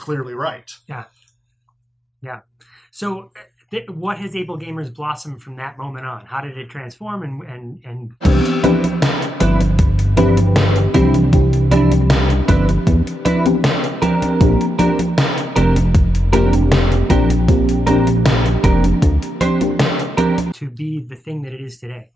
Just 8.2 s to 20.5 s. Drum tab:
CC |x---------------|----------------|----------------|----------------|
HH |xxxxxxxxxxxxxxxx|xxxxxxxxxxxxxxxx|xxxxxxxxxxxxxxxx|xxxxxxxxxxxxxxxx|
SD |----o-------o---|----o-------o---|----o-------o---|----o-------o---|
CG |o-ooo-ooo-ooo-oo|o-ooo-ooo-ooo-oo|o-ooo-ooo-ooo-oo|o-ooo-ooo-ooo-oo|
BD |o-------o-----o-|o-----o-o-------|o-------o-----o-|o-----o-o-------|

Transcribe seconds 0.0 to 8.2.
clearly right. Yeah. Yeah. So, th- what has Able Gamers blossomed from that moment on? How did it transform and, and, and